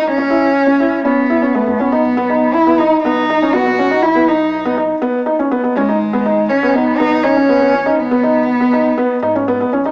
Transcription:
X:1
M:4/4
L:1/16
Q:1/4=121
K:Bmix
V:1 name="Cello"
C8 B,4 A,2 B,2- | B,4 E2 D2 D4 F4 | E2 D4 z8 G,2- | G,4 C2 B,2 D2 C6 |
B,12 z4 |]
V:2 name="Felt piano"
z C E2 z C E2 C2 E C B, B, C D | z B, D2 z B, D2 B,2 D C B, B, C D | z B, D2 z B, D2 B,2 D C B, B, C D | z B, D2 z B, D2 B,2 D C B, B, C D |
z B, D2 z B, D2 B,2 D C B, B, C D |]
V:3 name="Sub bass" clef=bass
F,,,6- F,,, z6 F,, C,, z | B,,,6- B,,, z B,,,6- B,,, z | B,,,6- B,,, z8 z | G,,,6- G,,, z G,,,6- G,,, z |
G,,,6- G,,, z3 G,,3 z B,,, z |]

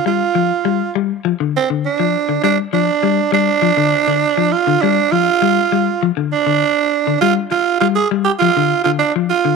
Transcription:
X:1
M:4/4
L:1/16
Q:1/4=101
K:Dphr
V:1 name="Tenor saxophone"
F6 z4 C2 D4 | D2 D4 D8 F2 | D2 F6 z2 D6 | F2 F2 F _A2 G F3 F D2 F2 |]
V:2 name="Clean electric guitar" clef=bass
G,2 F,2 G,2 G,2 F, D,2 D,2 F,2 D, | G,2 F,2 G,2 G,2 F, D,2 D,2 F,2 D, | G,2 F,2 G,2 G,2 F, D,2 D,2 z2 D, | G,2 z2 G,2 G,2 F, D,2 D,2 F,2 D, |]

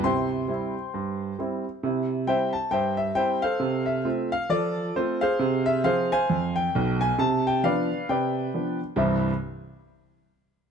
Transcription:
X:1
M:4/4
L:1/8
Q:"Swing" 1/4=134
K:C
V:1 name="Grand piano"
[cgc']6 z2 | z2 [ceg] a [ceg] e [ceg] [Acf]- | [Acf] e2 f [FAd]2 [FAc] [_Acf]- | [_Acf] e [Acf] [cf_a]2 g2 a |
a g [Bdf]2 [Bdg]3 z | [C,,G,,E,G,CEe] z6 z |]
V:2 name="Grand piano"
[C,E]2 [G,CE]2 G,,2 [G,CE]2 | [C,E]2 [G,CE]2 G,,2 [G,CE]2 | C,2 [A,CF]2 F,2 [A,C]2 | C,2 [F,CF]2 F,,2 [B,,,B,,]2 |
C,2 [F,B,D]2 C,2 [F,B,D]2 | z8 |]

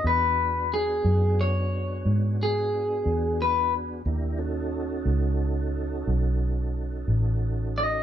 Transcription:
X:1
M:12/8
L:1/8
Q:3/8=60
K:Bmix
V:1 name="Clean electric guitar"
B2 G2 c3 G3 B z | z8 z3 d |]
V:2 name="Tonewheel organ"
[B,=DFG]12 | [=DE=G^A] [C^DF=A]8- [CDFA]3 |]
V:3 name="Fingered electric bass" clef=bass
E,,3 F,,3 G,,3 E,,3 | D,,3 C,,3 B,,,3 A,,,3 |]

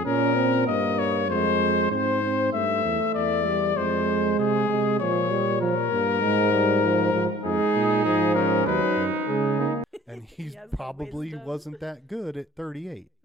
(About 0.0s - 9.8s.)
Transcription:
X:1
M:4/4
L:1/8
Q:1/4=98
K:Fphr
V:1 name="Trumpet"
B2 e d c2 c2 | =e2 =d2 c2 A2 | d2 B6 | [K:C#mix] G2 G A B z G2 |]
V:2 name="Trumpet"
z8 | z8 | z8 | [K:C#mix] D3 C D3 D |]
V:3 name="Trombone" clef=bass
D C B,2 A,2 C C | =A,3 =G, _A,3 A, | F, =G, F, B, A, G, F, F, | [K:C#mix] G,2 E,2 F, z G, A, |]
V:4 name="Bass trombone" clef=bass
B,,2 =G,,2 F,,2 A,,2 | =G,, =E,, E,,2 F,,2 C, C, | B,,3 =G,, A,,3 A,, | [K:C#mix] E,, A,, G,,2 D,, F,, C, z |]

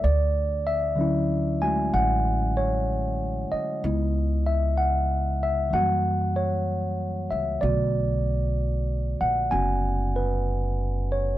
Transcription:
X:1
M:4/4
L:1/8
Q:"Swing" 1/4=63
K:Dlyd
V:1 name="Tine electric piano"
d e2 g f c2 ^d- | ^d e f e f c2 e | d3 f g B2 c |]
V:2 name="Tine electric piano"
z2 [D,F,CE] [G,A,F]4- [G,A,F] | [C,G,B,E]4 [E,=G,^A,F]4 | [D,A,B,F]4 [B,CF]4 |]
V:3 name="Upright bass" clef=bass
D,,4 A,,,3 z | C,,4 F,,3 C,, | B,,,3 ^A,,, F,,,4 |]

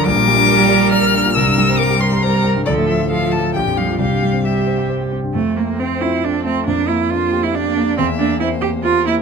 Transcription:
X:1
M:3/4
L:1/16
Q:1/4=137
K:F
V:1 name="Violin"
d'8 f'4 | e'4 d'2 c'2 b2 z2 | d2 e2 f2 a2 g2 f2 | f4 e4 z4 |
z4 c4 A4 | B4 c4 d4 | e4 c4 B4 |]
V:2 name="Viola"
B12 | B8 B4 | A4 A4 G4 | G4 G6 z2 |
C12 | B,12- | B,12 |]
V:3 name="Cello"
G,12 | G,8 G,4 | F,4 F,4 F,4 | G,4 G,6 z2 |
A,2 B,2 C2 E2 D2 C2 | D2 E2 F3 E D4 | C2 D2 E2 G2 F2 E2 |]
V:4 name="Grand piano"
B,,, B,, G, D B G d b d B D B,, | C,, G,, G, C B G c b c B C G,, | D,, A,, F, F A F f a B,,, F,, G, F | C,, G,, G, C G C c g c G C G,, |
F,,2 A,2 C2 F2 C2 A,2 | F,,2 B,2 D2 G2 D2 B,2 | E,,2 B,2 C2 G2 C2 B,2 |]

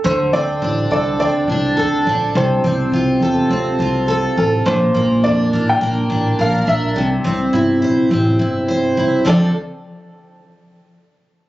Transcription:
X:1
M:4/4
L:1/16
Q:"Swing 16ths" 1/4=104
K:Dm
V:1 name="Upright piano"
c2 d4 d2 d8 | c6 z8 A2 | c4 d3 g4- g f2 e2- | e12 z4 |
d2 z12 z2 |]
V:2 name="Steel-string acoustic guitar"
D,2 C2 D2 A2 C2 D2 A2 D2 | C,2 C2 F2 A2 C2 F2 A2 F2 | B,,2 B,2 D2 B2 B,2 D2 B2 D2 | C,2 C2 E2 c2 C2 E2 c2 E2 |
[D,F,CDA]2 z12 z2 |]
V:3 name="Upright bass" clef=bass
D,,2 D,,2 A,,,2 C,,2 D,,2 C,,2 D,,2 B,,,2 | C,,2 C,,2 C,,2 E,,2 D,,2 C,,4 A,,,2 | B,,,2 B,,,2 F,,2 A,,,2 B,,,2 A,,,2 B,,,2 B,,,2 | C,,2 C,,2 G,,,2 B,,,2 A,,,2 G,,,4 C,,2 |
D,,2 z12 z2 |]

